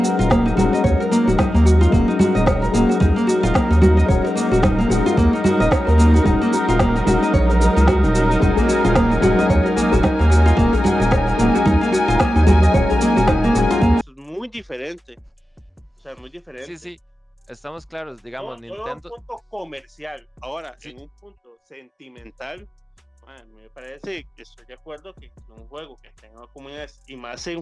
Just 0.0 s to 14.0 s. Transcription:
Already playing: F#3 G#3 C#4 D#4 A#4
0.04 F#4, shaker
0.19 D#1 F4, shaker
0.30 A#3, kick, snare, shaker
0.46 D#4, shaker
0.55 D#1 G#3 C#4 F#4, low conga, shaker
0.60 F#3
0.73 D#5, shaker
0.84 D#2 C#5, kick, shaker
1.00 A#4, shaker
1.11 A#3, shaker
1.27 D#1 F#4, shaker
1.38 D#4, kick, snare, low conga, shaker
1.54 D#2 A#3, shaker
1.65 F#4, shaker
1.81 F4, shaker
1.90 D#1 G#3 A#3 C#4, kick, shaker
1.94 F#3
2.08 D#4, shaker
2.19 F#4, low conga, shaker
2.35 D#1 D#5, shaker
2.46 C#5, kick, snare, shaker
2.62 A#4, shaker
2.72 D#1 F#3 G#3 A#3 C#4, shaker
2.89 F#4, shaker
3.00 D#2 D#4, kick, low conga, shaker
3.16 A#3, shaker
3.27 F#4, shaker
3.43 D#1 F4, shaker
3.54 A#3, kick, snare, shaker
3.71 D#2 D#4, shaker
3.82 F#4, low conga, shaker
3.97 D#5, shaker
4.06 D#1 G#3 C#4 C#5, kick, shaker
4.10 F#3
4.25 A#4, shaker
4.35 A#3, shaker
4.52 D#1 F#4, shaker
4.63 D#4, kick, snare, low conga, shaker
4.79 A#3, shaker
4.88 D#1 F#3 G#3 C#4 F#4, shaker
5.06 F4, shaker
5.17 D#2 A#3, kick, shaker
5.33 D#4, shaker
5.44 F#4, low conga, shaker
5.60 D#1 D#5, shaker
5.71 C#5, kick, snare, shaker
5.87 D#2 A#4, shaker
5.98 A#3, shaker
6.14 F#4, shaker
6.23 D#1 F#3 G#3 C#4 D#4, kick, low conga, shaker
6.41 A#3, shaker
6.53 F#4, shaker
6.68 D#1 F4, shaker
6.79 A#3, kick, snare, shaker
6.96 D#4, shaker
7.04 D#1 F#3 G#3 C#4 F#4, low conga, shaker
7.23 D#5, shaker
7.34 A#1 C#5, kick, shaker
7.50 A#4, shaker
7.61 A#4, shaker
7.77 C#2 D#4, shaker
7.88 F#4, kick, snare, low conga, shaker
8.04 D#1 D#4, shaker
8.15 F#4, shaker
8.31 D#4, shaker
8.39 D#1 G#3 C#4 D#4 G#5, kick, low conga, shaker
8.44 F#3
8.57 A#3, djembe bass, shaker
8.68 F#4, shaker
8.84 D#1 F4, djembe tone, shaker
8.96 A#3, kick, snare, djembe slap, shaker
9.11 D#4, djembe slap, shaker
9.20 D#1 G#3 C#4 F#4, low conga, shaker
9.25 F#3
9.39 D#5, djembe slap, shaker
9.50 D#2 C#5, kick, shaker
9.66 A#4, djembe tone, shaker
9.76 A#3, djembe tone, shaker
9.92 D#1 F#4, djembe bass, shaker
10.03 D#4, kick, snare, low conga, shaker
10.19 D#2 A#3, shaker
10.30 F#4, shaker
10.46 F4, djembe slap, shaker
10.56 D#1 F#3 G#3 A#3 C#4, kick, shaker
10.73 D#4, djembe bass, shaker
10.84 F#4, low conga, shaker
11.00 D#1 D#5, shaker
11.11 C#5, kick, snare, djembe slap, shaker
11.27 A#4, djembe slap, djembe tone, shaker
11.37 D#1 G#3 A#3 C#4, shaker
11.41 F#3
11.54 F#4, djembe slap, shaker
11.65 D#2 D#4, kick, djembe tone, low conga, shaker
11.81 A#3, djembe tone, shaker
11.92 F#4, djembe slap, shaker
12.08 D#1 F4, shaker
12.19 A#3, kick, snare, shaker
12.36 D#2 D#4, shaker
12.47 F#4, djembe bass, low conga, shaker
12.63 D#5, shaker
12.72 D#1 G#3 C#4 C#5, kick, shaker
12.76 F#3
12.90 A#4, djembe bass, shaker
13.01 A#3, shaker
13.16 D#1 F#4, shaker
13.28 D#4, kick, snare, djembe slap, low conga, shaker
13.44 A#3, djembe slap, shaker
13.53 D#1 G#3 C#4 F#4, shaker
13.57 F#3
13.70 F4, djembe slap, shaker
13.81 D#2 A#3, kick, shaker
13.97 D#4, djembe tone

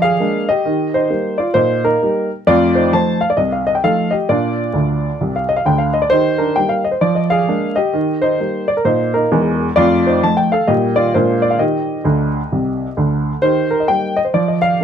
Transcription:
Already playing: F3 D#5
0.02 G#4 F5
0.20 G#3 A#3 D4
0.49 G4 D#5
0.65 D#3 G4
0.94 D#4 C5
1.10 G3 A#3 D#4
1.38 F4 D5
1.54 A#2 D#4 C5
1.84 D#4 A#4
2.02 G3 A#3 D#4
2.47 F2 A3 F4 D5
2.75 D#4 C5
2.93 F3 A3 D#4 C5 A5
3.21 F5
3.30 D5
3.37 C2 D#5
3.52 F5
3.67 D#5
3.75 G5
3.84 F3 A3 D#4 A4 F5
4.11 G4 D#5
4.29 A#2 D4 F4 D5
4.73 D2 D3
5.21 C2 C3
5.36 F5
5.49 D#5
5.56 F5
5.65 D2 D3 G5
5.78 F5
5.94 D#5
6.02 D5
6.10 D#3 D#4 G4 C5
6.38 D4 A#4
6.56 G3 A#3 D#4 G5
6.69 F5
6.84 D#5
6.91 C5
7.01 F3 D5
7.15 D#5
7.30 G#4 F5
7.47 G#3 A#3 D4
7.76 G4 D#5
7.93 D#3 G4
8.22 D#4 C5
8.40 G3 A#3 D#4
8.68 D5
8.77 A#4
8.85 A#2 D#4 C5
9.14 D#4 A#4
9.32 E1 E2
9.76 F2 A3 F4 D5
10.07 D#4 C5
10.23 F3 A3 D#4 A5
10.37 G5
10.52 A4 F5
10.67 A#2 G3 A#3 D#4 G4 D#5
10.96 F4 D5
11.14 A#2 G#3 A#3 D4 F4 C5
11.42 D5
11.50 F5
11.59 D#3 G4 D#5
12.04 D2 D3
12.52 C2 C3
12.97 D2 D3
13.42 D#3 G4 C5
13.71 A#4
13.80 D#5
13.88 G3 A#3 D#4 G5
14.16 D#5
14.24 C5
14.34 F3 D5
14.48 D#5
14.62 F5
14.80 G#3

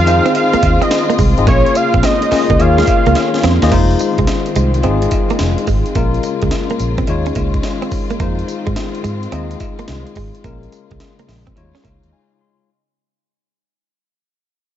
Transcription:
Already playing: D#3 G#3 C4 D#4 F4 G#4 D#5 F5
0.00 F2
0.06 C4 D#4 F4 G#4 C5, closed hi-hat, tambourine, cowbell
0.26 C4, closed hi-hat
0.35 F5, closed hi-hat, cowbell
0.53 A#3, muted fingered electric bass stroke, closed hi-hat
0.63 D#2, muted clean electric guitar stroke, kick, closed hi-hat, tambourine, cowbell
0.82 C4 D#5, closed hi-hat
0.91 muted clean electric guitar stroke, snare, closed hi-hat, tambourine, cowbell
1.10 A#3, closed hi-hat
1.19 C2 G#3, kick, open hi-hat, tambourine
1.38 G#1 C4 D#4 F4 G#4 D#5, closed hi-hat
1.47 A#1 C#3 G#3 A#3 C#4 C#5, kick, closed hi-hat, tambourine, cowbell
1.66 closed hi-hat
1.75 F5, muted clean electric guitar stroke, closed hi-hat, tambourine
1.94 A#1 C4, kick, closed hi-hat
2.03 C4 D#5, snare, closed hi-hat, tambourine, cowbell
2.22 muted clean electric guitar stroke, closed hi-hat
2.31 A#3 C#4 F4 G#4 D#5, muted fingered electric bass stroke, snare, open hi-hat, tambourine, cowbell
2.50 C#2 A#3, kick, closed hi-hat
2.59 D#2 D#3 A#3 C#4 D#4 F4 G#4 C#5 F5, closed hi-hat, cowbell
2.78 G#3, snare, closed hi-hat
2.87 muted clean electric guitar stroke, kick, closed hi-hat, tambourine, cowbell
3.06 C#2 A#3, closed hi-hat
3.15 muted clean electric guitar stroke, snare, closed hi-hat, cowbell
3.34 snare, closed hi-hat
3.43 F2 C4, snare, closed hi-hat
3.62 D#2 A#3 D#4 F4 G#4 D#5, snare, closed hi-hat
3.72 F1 D#3 G#3 A#3 C4 D#4 F4 C5, kick, closed hi-hat, crash, tambourine, cowbell
3.91 closed hi-hat
3.99 muted clean electric guitar stroke, closed hi-hat, tambourine
4.18 C2 G#3, kick, closed hi-hat
4.27 snare, closed hi-hat, tambourine, cowbell
4.46 closed hi-hat
4.55 C2 G#3, closed hi-hat, tambourine
4.74 closed hi-hat
4.83 G#1 G#3 C4 D#4 F4 G#4, closed hi-hat, cowbell
5.02 muted clean electric guitar stroke, closed hi-hat
5.11 kick, closed hi-hat, tambourine, cowbell
5.30 A#3, closed hi-hat
5.39 F1, snare, closed hi-hat, tambourine, cowbell
5.58 closed hi-hat
5.67 G#1 G#3, kick, open hi-hat, tambourine
5.86 closed hi-hat
5.95 A#1 C#3 G#3 A#3 C#4 F4 A#4, kick, closed hi-hat, tambourine, cowbell
6.14 closed hi-hat
6.23 muted clean electric guitar stroke, closed hi-hat, tambourine
6.42 C#2 G#3, kick, closed hi-hat
6.51 snare, closed hi-hat, tambourine, cowbell
6.70 A#3, closed hi-hat
6.79 A#1, muted clean electric guitar stroke, closed hi-hat, tambourine
6.98 C4, kick, closed hi-hat
7.07 D#2 D#3 G#3 C#4 D#4 F4 C#5, muted clean electric guitar stroke, closed hi-hat, cowbell
7.26 C#4, closed hi-hat
7.35 C#2 A#3, kick, closed hi-hat, tambourine, cowbell
7.54 kick, closed hi-hat
7.63 snare, closed hi-hat, tambourine, cowbell
7.82 C4, closed hi-hat
7.91 muted clean electric guitar stroke, kick, open hi-hat, tambourine
8.10 A#3, closed hi-hat
8.20 F2 G#3 A#3 C4 D#4 F4 C5, kick, closed hi-hat, tambourine, cowbell
8.39 closed hi-hat
8.48 muted clean electric guitar stroke, closed hi-hat, tambourine
8.67 G#2 G#3, kick, closed hi-hat
8.76 snare, closed hi-hat, tambourine, cowbell
8.95 closed hi-hat
9.04 G#2 G#3, closed hi-hat, tambourine
9.23 closed hi-hat
9.32 D#2 G#3 C4 D#4 F4 D#5, closed hi-hat, cowbell
9.51 muted clean electric guitar stroke, closed hi-hat
9.60 kick, closed hi-hat, tambourine, cowbell
9.79 A#3, closed hi-hat
9.88 C2, snare, closed hi-hat, tambourine, cowbell
10.07 closed hi-hat
10.15 G#1 G#3, kick, open hi-hat, tambourine
10.35 closed hi-hat
10.44 A#1 C#3 G#3 A#3 C#4 F4 A#4, kick, closed hi-hat, tambourine, cowbell
10.63 closed hi-hat
10.72 muted clean electric guitar stroke, closed hi-hat, tambourine
10.91 C#2 G#3, kick, closed hi-hat
11.00 snare, closed hi-hat, tambourine, cowbell
11.19 A#3, closed hi-hat
11.28 A#1, muted clean electric guitar stroke, snare, open hi-hat, tambourine, cowbell
11.47 C4, kick, closed hi-hat
11.56 D#2 G3 D#4 F4 C#5, muted clean electric guitar stroke, closed hi-hat, cowbell
11.63 G#3
11.75 C#4, snare, closed hi-hat
11.84 C#2 A#3 F5, kick, closed hi-hat, tambourine, cowbell
12.03 D#2, closed hi-hat
12.13 G#5
12.41 C6

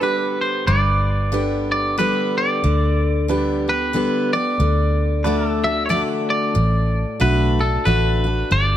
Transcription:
Already playing: G4 B4
0.01 D3 G3 B3 D4 G4 B4
0.41 C5
0.67 G1 G2 B4 D5
1.32 D3 G3 B3 D4 G4 B4
1.72 D5
1.98 D3 G3 B3 D4 G4 B4
2.38 D5
2.64 D2 D3
3.28 D3 G3 B3 D4 G4 B4
3.68 B3 G4 B4
3.93 D3 G3 B3 D4 G4 B4
4.33 B3 G4 D5
4.59 D2 D3
5.24 D3 A3 D4 F#4 A4 B4 D5
5.49 A4
5.63 D4 F#4 E5
5.86 D3 C#5
5.90 A3 D4 F#4 A4 D5 E5
6.30 D5
6.55 A1 A2
7.20 B1 D3 A3 D4 F#4 A4 B4 E5
7.59 D4 F#4 A4
7.85 A1 D3 A3 D4 F#4 A4 B4 D5
8.24 D4 F#4
8.51 G1 G2 D5

